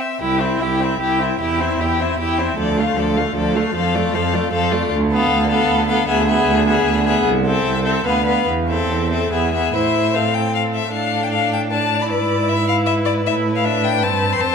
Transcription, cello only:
0.20 0.56 C2 medium
0.61 0.96 C2 medium
1.01 1.36 C2 medium
1.41 1.76 E2 medium
1.80 2.15 E2 medium
2.20 2.54 E2 medium
2.57 2.93 D2 medium
2.97 3.32 D2 medium
3.36 3.71 D2 medium
3.75 4.10 F2 medium
4.15 4.49 F2 medium
4.54 4.87 F2 medium
4.93 5.26 D2 medium
5.31 5.65 D2 medium
5.69 6.04 D2 medium
6.09 6.43 D2 medium
6.48 6.82 D2 medium
6.87 7.21 D2 medium
7.26 7.61 C2 medium
7.66 8.01 C2 medium
8.06 8.43 D2 medium
8.48 8.85 E2 medium
8.89 9.27 E2 medium
9.32 9.69 E2 medium
9.75 10.89 A2 soft
10.92 12.11 A2 soft
12.10 13.26 G#2 soft
13.24 14.04 A2 soft
14.03 14.41 G2 soft
14.41 14.54 F2 medium

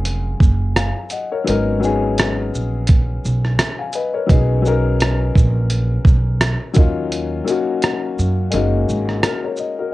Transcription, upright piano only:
0.00 1.44 F#3 medium
0.00 1.49 A#3 medium
0.00 1.47 C#4 medium
0.00 1.49 F4 medium
0.00 1.49 G#4 loud
0.76 1.10 F5 medium
0.76 1.10 G#5 medium
1.11 1.31 D#5 medium
1.11 1.30 F#5 medium
1.32 1.48 A#4 medium
1.32 1.65 C#5 medium
1.44 1.73 F#3 medium
1.44 1.74 B3 medium
1.44 1.75 C#4 medium
1.48 1.75 D#4 medium
1.48 1.76 A#4 medium
1.80 2.87 F#3 medium
1.80 2.88 B3 medium
1.80 2.89 C#4 medium
1.84 2.90 D#4 medium
1.84 2.90 G#4 loud
3.79 3.94 F5 medium
3.79 3.94 G#5 medium
3.95 4.14 B4 medium
3.95 4.13 D#5 medium
4.14 4.48 A#4 medium
4.14 4.47 C#5 medium
4.27 4.56 F#3 medium
4.27 4.56 B3 medium
4.27 4.57 C#4 medium
4.31 4.58 D#4 medium
4.31 4.58 G#4 medium
4.62 5.70 F#3 medium
4.62 5.71 B3 medium
4.62 5.71 C#4 medium
4.66 5.72 D#4 medium
4.66 5.73 A#4 loud
6.74 7.33 F#3 medium
6.74 7.34 A#3 medium
6.74 7.34 C#4 medium
6.78 7.35 D#4 medium
6.78 7.36 F4 loud
7.44 8.52 F#3 medium
7.44 8.50 A#3 medium
7.44 8.52 C#4 medium
7.49 8.53 D#4 medium
7.49 8.54 F#4 loud
8.50 9.38 G#3 medium
8.50 9.39 A#3 medium
8.50 9.39 C#4 medium
8.54 9.40 D#4 medium
8.54 8.90 F#4 medium
9.24 9.43 F#4 medium
9.24 9.43 A#4 medium
9.44 9.59 A#4 medium
9.44 9.59 C#5 medium
9.59 9.78 D#5 medium
9.79 9.94 F#4 medium
9.79 9.94 A#4 medium

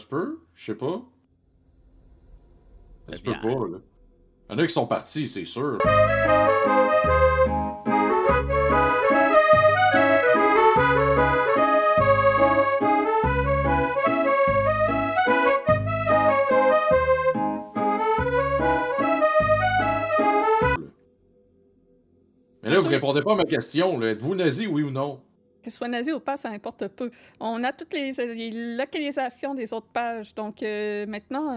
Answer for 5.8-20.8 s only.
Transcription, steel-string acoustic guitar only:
6.24 6.44 G#3 medium
6.24 6.44 C4 medium
6.24 6.44 D#4 medium
6.24 6.44 G#4 medium
6.64 6.85 G#3 medium
6.64 6.85 C4 medium
6.64 6.85 D#4 medium
6.64 6.85 G#4 medium
7.45 7.67 G#3 medium
7.45 7.67 C4 soft
7.45 7.67 D#4 soft
7.45 7.67 G#4 medium
7.86 8.08 G#3 medium
7.86 8.08 C4 medium
7.86 8.08 D#4 medium
7.86 8.08 G#4 medium
8.69 8.91 C#4 medium
8.69 8.91 D#4 soft
8.69 8.91 E4 medium
8.69 8.91 G#4 medium
9.10 9.32 C#4 medium
9.10 9.32 D#4 medium
9.10 9.32 E4 medium
9.10 9.32 G#4 medium
9.93 10.14 C#4 medium
9.93 10.14 D#4 soft
9.93 10.14 E4 soft
9.93 10.15 G#4 medium
10.34 10.55 C#4 medium
10.34 10.55 D#4 medium
10.34 10.55 E4 medium
10.34 10.55 G#4 medium
11.16 11.36 C#4 medium
11.16 11.36 D#4 soft
11.16 11.37 E4 medium
11.16 11.37 G#4 medium
11.55 11.76 C#4 medium
11.55 11.76 D#4 medium
11.55 11.76 E4 medium
11.55 11.76 G#4 medium
12.37 12.59 C#4 medium
12.37 12.59 D#4 soft
12.37 12.59 E4 medium
12.37 12.59 G#4 medium
12.80 13.02 C#4 medium
12.80 13.02 D#4 medium
12.80 13.02 E4 medium
12.80 13.03 G#4 medium
13.64 13.85 B3 soft
13.64 13.85 C#4 soft
13.64 13.85 E4 soft
13.64 13.85 G#4 medium
14.06 14.26 B3 medium
14.06 14.26 C#4 medium
14.06 14.27 E4 soft
14.06 14.27 G#4 medium
14.88 15.07 B3 medium
14.88 15.08 C#4 soft
14.88 15.08 E4 medium
14.88 15.08 G#4 medium
15.26 15.47 B3 medium
15.26 15.48 C#4 medium
15.26 15.47 E4 medium
15.26 15.47 G#4 medium
16.09 16.29 G#3 medium
16.09 16.29 C4 medium
16.09 16.29 D#4 medium
16.09 16.29 G#4 medium
16.50 16.70 G#3 medium
16.50 16.70 C4 soft
16.50 16.70 D#4 medium
16.50 16.70 G#4 medium
17.34 17.54 G#3 soft
17.34 17.54 C4 soft
17.34 17.54 D#4 soft
17.34 17.54 G#4 medium
17.75 17.96 G#3 medium
17.75 17.96 C4 soft
17.75 17.96 D#4 soft
17.75 17.96 G#4 medium
18.59 18.79 C#4 soft
18.59 18.79 D#4 soft
18.59 18.79 E4 medium
18.59 18.79 G#4 medium
18.98 19.19 C#4 medium
18.98 19.19 D#4 soft
18.98 19.19 E4 medium
18.98 19.20 G#4 medium
19.78 20.00 C#4 medium
19.78 20.00 D#4 soft
19.78 20.00 E4 medium
19.78 20.00 G#4 medium
20.18 20.40 C#4 medium
20.18 20.40 D#4 medium
20.18 20.41 E4 medium
20.18 20.40 G#4 medium

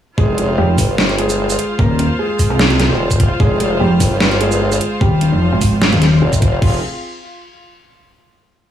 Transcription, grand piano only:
0.18 0.53 G#3 medium
0.18 0.53 G#4 loud
0.58 1.11 G3 medium
0.58 1.11 G4 loud
1.19 1.72 G#3 medium
1.19 1.72 G#4 loud
1.79 2.14 A#3 medium
1.79 2.14 A#4 medium
2.19 3.33 G#3 medium
2.19 3.33 G#4 medium
3.40 3.75 G#3 medium
3.40 3.75 G#4 loud
3.80 4.33 G3 medium
3.80 4.33 G4 loud
4.41 4.94 G#3 medium
4.41 4.94 G#4 loud
5.01 5.36 G3 medium
5.01 5.36 G4 loud
5.41 6.55 F3 medium
5.41 6.55 F4 medium
6.62 6.77 F4 loud

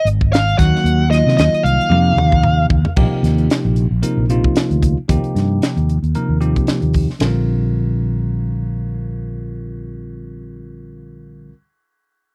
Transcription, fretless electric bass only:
0.05 0.54 G#1 medium
0.60 0.72 D#2 medium
0.84 1.22 D#2 medium
1.26 1.36 C3 medium
1.39 1.51 D#2 medium
1.64 1.77 C2 medium
1.90 2.14 F2 medium
2.16 2.65 D#2 medium
2.70 2.83 D#2 medium
2.97 3.10 A#1 medium
3.12 muted fretless electric bass stroke soft
3.23 3.47 D#2 medium
3.65 3.88 A#1 medium
3.91 4.01 A#1 medium
4.17 4.41 A#1 medium
4.56 muted fretless electric bass stroke soft
4.71 4.94 D2 medium
5.09 5.22 D#2 medium
5.23 muted fretless electric bass stroke soft
5.35 5.59 G2 medium
5.77 6.00 D#2 medium
6.03 6.13 D#2 medium
6.29 6.53 D#2 medium
6.68 muted fretless electric bass stroke soft
6.82 7.06 D#2 medium
7.21 11.51 A#1 medium

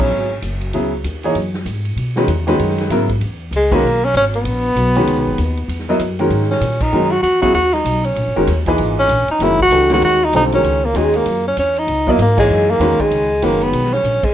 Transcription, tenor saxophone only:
0.00 0.43 C#4 medium
3.56 3.76 G#3 medium
3.74 4.06 A#3 medium
4.05 4.15 C#4 medium
4.16 4.24 C#4 medium
4.35 5.97 B3 loud
6.50 6.83 C#4 medium
6.82 7.13 D#4 medium
7.11 7.22 F#4 medium
7.22 7.40 F#4 medium
7.42 7.53 F#4 medium
7.54 7.75 F#4 medium
7.73 8.06 D#4 medium
8.05 8.66 C#4 medium
8.99 9.27 C#4 loud
9.31 9.44 D#4 medium
9.43 9.60 E4 loud
9.62 9.89 F#4 loud
9.93 10.03 F#4 medium
10.04 10.25 F#4 loud
10.24 10.34 D#4 medium
10.36 10.44 D#4 medium
10.54 10.86 C#4 medium
10.85 10.98 A#3 medium
10.97 11.18 G#3 medium
11.16 11.46 A#3 medium
11.47 11.57 C#4 medium
11.59 11.80 C#4 medium
11.78 12.12 D#4 loud
12.10 12.20 A#3 medium
12.22 12.37 A#3 medium
12.39 12.72 G#3 medium
12.70 13.02 A#3 medium
13.01 13.46 G#3 medium
13.44 13.64 A#3 medium
13.62 13.95 B3 medium
13.93 14.26 C#4 medium
14.24 14.34 G#3 medium

